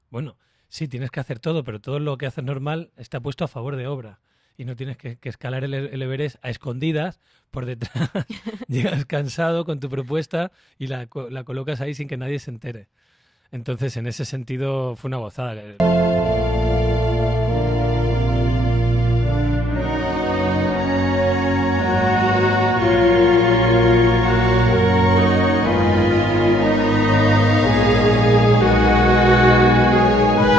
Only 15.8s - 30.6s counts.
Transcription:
15.80 16.26 F1 soft
15.80 16.26 F2 soft
15.80 16.24 A3 soft
15.80 16.23 F4 soft
15.80 16.25 C5 soft
15.80 16.24 F5 soft
16.24 19.51 A#1 soft
16.24 17.33 A#2 soft
16.24 17.49 A3 soft
16.24 17.45 F4 soft
16.24 17.47 D5 soft
16.24 17.46 F5 soft
17.47 18.03 D3 soft
17.47 18.65 A#3 soft
17.47 19.18 F4 soft
17.47 19.51 D5 soft
17.47 19.51 F5 soft
18.07 18.64 C3 soft
18.64 19.22 A#2 soft
19.21 19.75 D3 soft
19.21 19.71 D4 soft
19.21 19.77 D5 soft
19.72 21.77 F#2 soft
19.72 25.61 F#3 soft
19.72 25.62 F#3 soft
19.72 25.61 A#3 soft
19.72 20.74 D#4 medium
19.72 20.21 A#4 soft
19.72 25.62 C#5 soft
19.72 20.71 C#5 soft
19.72 20.74 D#5 soft
19.72 20.71 F#5 soft
19.72 25.67 A#5 soft
19.76 21.78 F#1 soft
20.26 20.75 B4 soft
20.74 21.81 C#4 medium
20.74 21.81 C#5 soft
20.74 21.83 C#5 soft
20.74 21.81 F#5 soft
20.74 21.27 A#5 soft
21.28 22.77 A#5 soft
21.80 22.80 G#1 soft
21.80 22.80 G#2 soft
21.80 22.79 F#4 medium
21.80 22.31 A#4 soft
21.80 22.80 D#5 soft
21.80 22.79 F#5 medium
22.31 22.79 B4 soft
22.78 24.68 A#1 soft
22.78 24.68 A#2 soft
22.78 24.20 F4 medium
22.78 23.72 C#5 soft
22.78 24.26 F5 medium
22.78 24.68 C#6 soft
23.24 23.74 G#4 soft
23.73 25.66 A#4 soft
23.73 24.22 C#5 soft
24.22 24.71 F#4 medium
24.22 24.71 F5 soft
24.22 24.75 F#5 medium
24.70 25.67 F#1 soft
24.70 25.67 F#2 soft
24.70 25.19 A#4 medium
24.70 25.67 F#5 soft
24.70 25.19 A#5 medium
24.70 25.65 C#6 soft
25.19 25.67 D#4 medium
25.19 25.69 D#5 soft
25.64 27.62 G#1 soft
25.64 27.63 G#2 medium
25.64 30.59 D#3 soft
25.64 30.59 G#3 medium
25.64 28.46 B3 medium
25.64 26.61 F4 medium
25.64 26.13 B4 soft
25.64 30.59 D#5 medium
25.64 26.59 D#5 soft
25.64 26.34 F5 medium
25.64 26.60 G#5 soft
25.64 28.35 B5 soft
26.14 28.62 C#5 soft
26.60 27.66 D#4 medium
26.60 27.11 D#5 medium
26.60 27.67 D#5 medium
26.60 27.66 A#5 soft
27.12 28.62 F5 medium
27.65 28.62 A#1 soft
27.65 28.62 A#2 soft
27.65 28.60 G#4 medium
27.65 28.63 G#5 medium
27.65 29.50 G#5 soft
28.61 30.35 B1 medium
28.61 30.35 B2 medium
28.61 30.59 D#4 medium
28.61 29.94 F#4 medium
28.61 29.51 B4 medium
28.61 29.07 D#5 medium
28.61 29.94 F#5 medium
28.61 30.59 G#5 medium
29.09 29.51 D#5 medium
29.51 30.37 G#4 medium
29.51 29.95 B4 medium
29.51 30.59 G#5 medium
29.92 30.37 G#4 medium
29.92 30.38 C#5 medium
29.92 30.39 G#5 medium
30.37 30.59 G#1 medium
30.37 30.59 G#2 medium
30.37 30.59 G#4 medium
30.37 30.59 B4 medium
30.37 30.59 D#5 medium
30.37 30.59 B5 medium

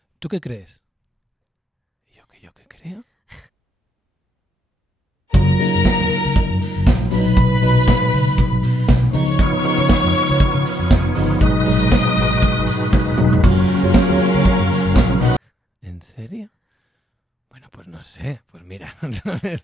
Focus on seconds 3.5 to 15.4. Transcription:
5.33 5.53 F#1 loud
5.33 5.56 C#3 medium
5.33 5.56 F#3 medium
5.33 5.56 A#3 medium
5.33 5.57 F4 medium
5.33 6.83 A#4 medium
5.33 6.82 A#5 loud
5.33 kick loud
5.33 closed hi-hat medium
5.59 6.48 C#3 medium
5.59 6.48 F#3 medium
5.59 6.48 A#3 medium
5.59 6.48 D#4 medium
5.59 open hi-hat medium
5.75 5.82 F#2 medium
5.85 kick loud
5.85 snare loud
5.85 closed hi-hat medium
6.00 6.08 D#2 medium
6.10 open hi-hat medium
6.25 6.33 C#2 medium
6.36 muted fingered electric bass stroke soft
6.36 kick loud
6.36 closed hi-hat medium
6.50 6.58 F#2 medium
6.61 open hi-hat medium
6.76 6.84 F#1 medium
6.87 7.05 A#1 medium
6.87 kick loud
6.87 snare loud
6.87 closed hi-hat medium
7.11 7.31 B1 medium
7.11 7.56 A#2 medium
7.11 7.56 B2 medium
7.11 7.56 F#3 medium
7.11 7.19 D4 medium
7.11 8.85 B4 medium
7.11 8.85 B5 medium
7.11 open hi-hat medium
7.19 7.59 D#4 medium
7.37 7.56 B1 loud
7.37 kick loud
7.37 closed hi-hat medium
7.61 7.81 B1 loud
7.61 8.51 A#2 medium
7.61 8.50 B2 medium
7.61 8.50 F#3 medium
7.61 8.51 D#4 medium
7.61 open hi-hat medium
7.87 kick loud
7.87 snare medium
7.87 closed hi-hat medium
8.13 8.32 C#2 medium
8.13 open hi-hat medium
8.38 kick medium
8.38 closed hi-hat medium
8.52 8.60 B1 medium
8.63 8.82 B2 medium
8.63 open hi-hat medium
8.88 9.08 B1 medium
8.88 kick loud
8.88 snare medium
8.88 closed hi-hat medium
9.13 9.51 C#2 medium
9.13 9.58 C#3 medium
9.13 9.58 F3 medium
9.13 9.58 B3 medium
9.13 9.58 D#4 loud
9.13 11.12 C#5 medium
9.13 11.12 C#6 medium
9.13 open hi-hat medium
9.39 11.39 B3 medium
9.39 13.40 D#4 medium
9.39 11.40 F4 medium
9.39 11.40 C#5 medium
9.39 kick loud
9.39 closed hi-hat medium
9.63 10.52 C#3 medium
9.63 10.52 F3 medium
9.63 10.53 B3 medium
9.63 10.53 D#4 medium
9.63 open hi-hat medium
9.78 9.87 C#3 loud
9.89 kick loud
9.89 snare loud
9.89 closed hi-hat medium
10.03 10.12 F2 medium
10.14 open hi-hat medium
10.29 10.37 C#2 medium
10.40 muted fingered electric bass stroke soft
10.40 kick loud
10.40 closed hi-hat medium
10.54 10.63 C#3 medium
10.66 open hi-hat medium
10.79 10.88 F2 medium
10.90 11.09 F1 medium
10.90 kick loud
10.90 snare medium
10.90 closed hi-hat medium
11.15 11.35 G1 medium
11.15 11.38 C#3 medium
11.15 11.38 F3 medium
11.15 11.38 B3 medium
11.15 11.38 D#4 medium
11.15 open hi-hat medium
11.41 11.60 G#1 loud
11.41 11.63 B2 medium
11.41 11.64 F#3 medium
11.41 11.64 G#3 medium
11.41 13.42 G#3 medium
11.41 11.64 D#4 medium
11.41 13.42 F#4 medium
11.41 13.42 B4 medium
11.41 13.15 D#5 medium
11.41 13.15 D#6 medium
11.41 kick loud
11.41 closed hi-hat medium
11.65 11.86 G#1 loud
11.65 11.73 A#2 medium
11.65 12.55 F#3 medium
11.65 12.55 G#3 medium
11.65 12.56 D#4 medium
11.65 open hi-hat medium
11.73 12.58 B2 medium
11.91 kick loud
11.91 snare loud
11.91 closed hi-hat medium
12.16 12.36 G#1 loud
12.16 open hi-hat medium
12.42 kick loud
12.42 closed hi-hat medium
12.57 12.65 G#1 medium
12.67 12.86 G#2 medium
12.67 open hi-hat medium
12.93 kick loud
12.93 snare medium
13.07 13.15 D#1 medium
13.17 13.33 E1 medium
13.17 13.40 B2 medium
13.17 13.40 F#3 medium
13.17 13.41 G#3 medium
13.17 13.41 D#4 medium
13.17 mid tom medium
13.33 13.41 F1 medium
13.33 floor tom medium
13.43 13.63 F#1 medium
13.43 13.77 C#3 medium
13.43 15.19 C#3 medium
13.43 15.19 F#3 medium
13.43 13.77 F#3 medium
13.43 13.77 A#3 medium
13.43 15.17 C#4 medium
13.43 15.37 C#4 medium
13.43 15.19 F4 medium
13.43 13.78 F4 medium
13.43 15.17 A#4 medium
13.43 15.17 F5 medium
13.43 kick loud
13.43 crash medium
13.69 open hi-hat medium
13.83 13.91 F#2 medium
13.83 14.04 C#3 medium
13.83 14.05 F#3 medium
13.83 14.05 A#3 medium
13.83 14.05 F4 medium
13.94 kick loud
13.94 snare loud
13.94 closed hi-hat medium
14.08 14.17 D#2 medium
14.08 14.94 C#3 medium
14.08 14.94 F#3 medium
14.08 14.94 A#3 medium
14.08 14.95 F4 medium
14.19 open hi-hat medium
14.34 14.42 C#2 medium
14.45 kick loud
14.45 closed hi-hat medium
14.59 14.67 F#2 medium
14.71 open hi-hat medium
14.85 14.93 F#1 medium
14.96 15.14 A#1 medium
14.96 kick loud
14.96 snare medium
14.96 closed hi-hat medium
15.20 15.37 B1 medium
15.20 15.37 A#2 medium
15.20 15.37 B2 medium
15.20 15.37 D#3 medium
15.20 15.37 F#3 medium
15.20 15.37 D#4 medium
15.20 15.37 F#4 medium
15.20 15.37 B4 medium
15.20 15.37 F#5 medium
15.20 open hi-hat medium

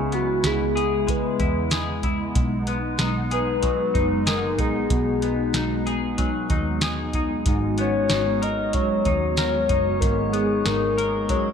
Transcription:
0.00 0.41 C#2 medium
0.00 2.32 C#3 medium
0.00 2.36 C#3 medium
0.00 1.07 G#3 medium
0.00 11.53 G#3 medium
0.00 0.12 B3 medium
0.00 11.53 B3 medium
0.00 0.43 E4 medium
0.00 2.32 E4 medium
0.00 0.16 G#4 medium
0.00 0.75 G#4 soft
0.12 2.67 B3 medium
0.12 0.48 F#4 medium
0.12 closed hi-hat soft
0.44 1.20 C#2 medium
0.44 1.38 E4 soft
0.44 1.11 G#4 medium
0.44 snare medium
0.44 closed hi-hat medium
0.76 1.71 G#4 medium
0.76 closed hi-hat soft
1.07 3.63 G#3 medium
1.07 2.05 B4 medium
1.07 kick medium
1.07 closed hi-hat medium
1.40 2.32 E2 medium
1.40 2.02 E4 medium
1.40 kick medium
1.40 closed hi-hat soft
1.71 3.31 G#4 medium
1.71 snare loud
1.71 closed hi-hat medium
2.03 2.42 E4 soft
2.03 kick medium
2.03 closed hi-hat soft
2.35 2.96 B1 medium
2.35 7.42 D#4 medium
2.35 kick loud
2.35 closed hi-hat medium
2.67 5.22 B3 medium
2.67 closed hi-hat soft
2.99 3.91 B1 medium
2.99 3.94 D#4 medium
2.99 snare loud
2.99 closed hi-hat medium
3.31 4.26 G#4 medium
3.31 4.24 B4 loud
3.31 closed hi-hat soft
3.63 6.18 F#3 medium
3.63 kick medium
3.63 closed hi-hat medium
3.94 4.58 F#1 medium
3.94 4.58 D#4 medium
3.94 kick medium
3.94 closed hi-hat soft
4.27 5.86 G#4 soft
4.27 4.62 A#4 medium
4.27 snare medium
4.27 closed hi-hat medium
4.58 4.89 A#1 medium
4.58 5.54 D#4 medium
4.58 5.87 G#4 medium
4.58 kick medium
4.58 closed hi-hat soft
4.90 5.52 B1 medium
4.90 7.46 B2 medium
4.90 kick loud
4.90 closed hi-hat medium
5.22 7.78 B3 soft
5.22 closed hi-hat medium
5.54 6.31 B1 medium
5.54 6.50 D#4 soft
5.54 snare medium
5.54 closed hi-hat medium
5.86 6.82 G#4 medium
5.86 closed hi-hat soft
6.18 8.73 F#3 medium
6.18 kick medium
6.18 closed hi-hat medium
6.50 7.48 D#2 medium
6.50 7.15 D#4 medium
6.50 kick medium
6.50 closed hi-hat soft
6.81 8.42 G#4 soft
6.81 snare loud
6.81 closed hi-hat medium
7.13 8.10 D#4 medium
7.13 kick medium
7.13 closed hi-hat soft
7.46 8.07 G#1 medium
7.46 10.00 G#2 medium
7.46 10.00 F#4 medium
7.46 kick loud
7.46 closed hi-hat medium
7.78 10.33 B3 medium
7.78 9.41 A#4 medium
7.78 8.45 C#5 loud
7.78 closed hi-hat soft
8.10 9.02 G#1 loud
8.10 9.05 D#4 soft
8.10 snare medium
8.10 closed hi-hat medium
8.42 9.37 A#4 medium
8.42 8.76 D#5 medium
8.42 closed hi-hat soft
8.73 11.29 F#3 medium
8.73 10.02 C#5 loud
8.73 kick medium
8.73 closed hi-hat medium
9.05 9.66 D#2 medium
9.05 9.68 D#4 medium
9.05 10.69 C#5 medium
9.05 kick medium
9.05 closed hi-hat soft
9.37 10.96 A#4 medium
9.37 snare medium
9.37 closed hi-hat medium
9.69 10.00 F#1 medium
9.69 10.65 D#4 medium
9.69 kick medium
9.69 closed hi-hat soft
10.00 10.63 G#1 medium
10.00 11.53 G#2 medium
10.00 11.53 G#4 medium
10.00 10.35 A#4 medium
10.00 kick loud
10.00 closed hi-hat medium
10.33 11.53 B3 medium
10.33 10.67 G#4 medium
10.33 closed hi-hat soft
10.66 11.42 G#1 medium
10.66 11.53 D#4 medium
10.66 11.31 A#4 medium
10.66 11.53 D#5 loud
10.66 snare medium
10.66 closed hi-hat medium
10.98 11.53 A#4 medium
10.98 closed hi-hat medium
11.29 11.53 F#3 medium
11.29 11.53 C#5 medium
11.29 kick medium
11.29 closed hi-hat medium

